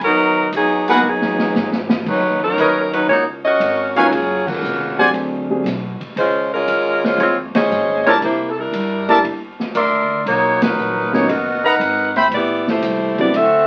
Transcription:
0.01 D#2 F#3 B3 D#4 A#4, ride
0.52 E2, hi-hat pedal, ride
0.57 F#3 B3 D#4 G#4
0.88 F#3 A#3 B3 D#4 G#4 A#4 B4 F#5, ride
0.92 D#3 A#3 B3 F#4
1.03 F#2
1.08 F#3 B3 D#4 G#4
1.21 snare
1.38 snare
1.54 G#2, snare, hi-hat pedal
1.72 snare
1.89 snare
2.06 F#2 F#3 C#4 D#4 B4, kick, crash
2.43 F#3 C#4 D#4 A#4
2.57 D#2 A#4 B4 C#5 D#5, hi-hat pedal, ride
2.93 F#3 C#4 D#4 B4, ride
3.09 C#2 A#3 D#4 F#4 C#5
3.45 C#4 F#4 A#4 D#5
3.60 G#1, hi-hat pedal, ride
3.96 F#3 G#3 A#3 C#4 D#4 F4 G#4 B4 C#5 F5 G#5, ride
4.11 F#1 F#3 C#4 F4 G#4, ride
4.47 C#3 A#3 F4 F#4, kick, crash
4.62 F1, hi-hat pedal
4.99 F#3 A3 C4 D4 G#4 C5 D5 F#5 G#5
5.13 D2, ride
5.50 F#3 A3 C4 D4 G#4
5.64 B1, snare, hi-hat pedal, ride
6.00 muted upright bass stroke, kick, ride
6.16 C#2 G#3 C#4 F4 C5, ride
6.54 G#3 C#4 F4 A#4
6.67 D#2, hi-hat pedal, ride
7.04 G#3 C#4 F4 C5, snare
7.18 F2 G#3 C4 F4 C#5, ride
7.55 C#4 G#4 C5 D#5, muted upright bass stroke, snare, ride
7.70 G#2, hi-hat pedal
8.06 G3 G#3 A3 A#3 C4 D4 E4 F4 A#4 C#5 D5 E5 A5, ride
8.21 C3 A#3 E4 G4 C5, ride
8.49 A4
8.59 G3 D4 E4 A#4
8.72 G2, hi-hat pedal, ride
9.08 G3 A3 A#3 D4 E4 A#4 D5 E5 A5, ride
9.24 E2, ride
9.60 snare
9.75 D2 A#4 D5 E5 C6, hi-hat pedal, ride
10.26 B1 A#3 D#4 F#4 C#5, ride
10.62 F#3 D#4 A#4 B4, snare, ride
10.77 A#1, hi-hat pedal
11.13 F#3 A#3 B3 C#4 D#4 F#4 C#5, snare
11.29 F#1 B3 F#4 A#4 D#5, ride
11.65 D#4 A#4 B4 D#5 F#5 A#5
11.79 G#1, hi-hat pedal, ride
12.16 C5 E5 G5 B5, snare, ride
12.31 A1 B3 E4 G4 D5, ride
12.67 A3 E4 G4 C5, snare
12.82 C2, hi-hat pedal, ride
13.18 F#3 A3 B3 C4 D4 E4 G4 D5, kick, ride
13.33 D2 C4 F#4, ride
13.37 A4 E5

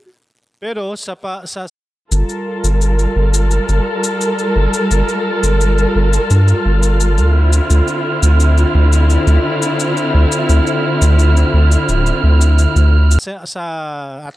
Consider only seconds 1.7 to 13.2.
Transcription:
2.11 G1 G3 F4 A4 A#4 F6, shaker
2.29 shaker
2.64 G1, shaker
2.81 shaker
2.99 shaker
3.16 G1
3.34 shaker
3.51 shaker
3.69 G1, shaker
4.04 shaker
4.21 shaker
4.39 shaker
4.56 G1
4.73 shaker
4.91 G1, shaker
5.09 shaker
5.43 G1, shaker
5.61 shaker
5.78 shaker
5.95 G1
6.13 shaker
6.30 G2, shaker
6.48 shaker
6.65 G1
6.83 shaker
7.00 shaker
7.18 D2, shaker
7.35 D3 C4 E4
7.53 shaker
7.70 D2, shaker
7.88 shaker
8.22 D2, shaker
8.40 shaker
8.58 shaker
8.75 D2
8.93 shaker
9.10 shaker
9.27 D2, shaker
9.62 shaker
9.80 shaker
9.97 shaker
10.14 D2
10.32 shaker
10.49 D2, shaker
10.67 shaker
11.02 D2, shaker
11.19 shaker
11.37 shaker
11.54 D2
11.72 shaker
11.89 D1, shaker
12.06 shaker
12.24 D2
12.41 shaker
12.58 shaker
12.76 D2, shaker
13.11 shaker

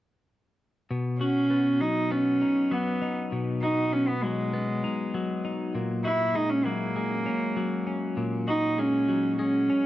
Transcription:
0.91 B2
1.21 C#4 F#4
1.50 B3
1.81 F#3 D#4
2.11 B3 C#4
2.41 D#4
2.71 F#3 B3
3.02 D#4
3.32 B2
3.63 D#4 F#4
3.93 B3 C#4
4.08 B3
4.23 F#3 G#3
4.54 B3
4.84 D#4
5.14 F#3
5.45 D#4
5.75 A#2
6.05 E4 F#4
6.35 G#3 D#4
6.50 C#4
6.65 F#3 A#3
6.96 G#3
7.26 C#4
7.57 F#3
7.87 C#4
8.17 A#2
8.48 D#4 F#4
8.78 G#3 C#4
9.09 F#3
9.39 G#3 C#4
9.70 C#4

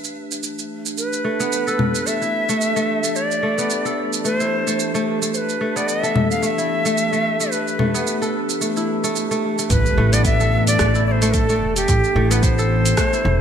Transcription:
Already playing: E3 A3 D4 G4 A5
0.04 shaker
0.32 shaker
0.43 shaker
0.59 shaker
0.86 shaker
0.98 B4, shaker
1.13 shaker
1.24 A3
1.40 B3, shaker
1.52 shaker
1.67 A4, shaker
1.79 low conga
1.95 shaker
2.06 A3 E5, shaker
2.22 E4, shaker
2.49 A3, shaker
2.61 shaker
2.76 A3, shaker
3.03 A3, shaker
3.16 D5, shaker
3.31 shaker
3.43 A3
3.58 B3, shaker
3.70 shaker
3.85 A4, shaker
4.13 shaker
4.25 A3 B4, shaker
4.40 E4 C5, shaker
4.67 A3, shaker
4.79 shaker
4.95 A3, shaker
5.22 A3, shaker
5.34 B4 C5, shaker
5.49 shaker
5.61 A3
5.76 B3 D5, shaker
5.88 E5, shaker
6.03 A4, shaker
6.16 low conga
6.31 F5, shaker
6.42 A3 F5, shaker
6.47 E5
6.58 E4, shaker
6.85 A3, shaker
6.98 shaker
7.12 A3, shaker
7.40 A3, shaker
7.52 B4, shaker
7.68 shaker
7.79 A3, low conga
7.94 B3, shaker
8.07 shaker
8.22 A4, shaker
8.50 shaker
8.61 A3, shaker
8.76 E4, shaker
9.04 A3, shaker
9.16 shaker
9.31 A3, shaker
9.58 A3, shaker
9.70 A1 B4, kick, open hi-hat, impact, shaker
9.86 shaker
9.97 A1 A3
10.13 B3 D5, open hi-hat, shaker
10.25 E5, kick, open hi-hat, shaker
10.40 A4, shaker
10.67 D5, open hi-hat, shaker
10.79 A1 A3, kick, cross-stick, open hi-hat, shaker
10.95 E4, shaker
11.07 D5
11.12 C5
11.22 A3, open hi-hat, shaker
11.34 A4, kick, open hi-hat, shaker
11.49 A3, shaker
11.61 E1
11.76 A3 G4, open hi-hat, shaker
11.88 A1, kick, open hi-hat, shaker
12.04 shaker
12.16 A1 A3
12.31 B3 B4, open hi-hat, shaker
12.43 C5, kick, open hi-hat, shaker
12.58 A4, shaker
12.86 open hi-hat, shaker
12.97 A3, kick, cross-stick, open hi-hat, shaker
13.13 E4, shaker
13.25 E1

